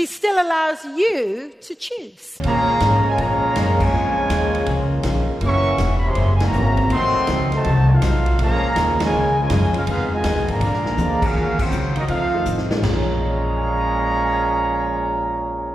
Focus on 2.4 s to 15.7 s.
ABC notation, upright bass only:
X:1
M:4/4
L:1/8
Q:"Swing" 1/4=162
K:Bbm
V:1 name="Upright bass" clef=bass
B,,2 A,,2 B,,2 G,,2 | F,,2 E,,2 D,,2 B,,, z | G,,,2 _F,,,2 G,,,2 A,,,2 | =A,,, z D,,2 C,,2 _C,,2 |
B,,, z E,,2 D,,2 (3G,, F,, D,, | F,,2 (3E,, _C,, A,,, B,,,2 =D,,2 | E,,2 D,,2 F,,2 =A,,2 | B,,,8- |
B,,,8 |]